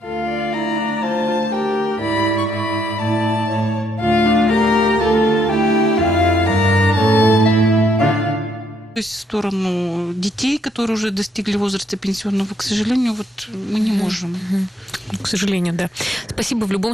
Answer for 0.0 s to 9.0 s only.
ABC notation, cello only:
X:1
M:2/4
L:1/8
Q:1/4=121
K:Dm
V:1 name="Cello" clef=bass
D,,4- | D,,4 | ^G,,4 | A,,2 A,, z |
D,,4 | D,,2 D,,2 | F,,2 G,,2 | A,,3 z |
D, z3 |]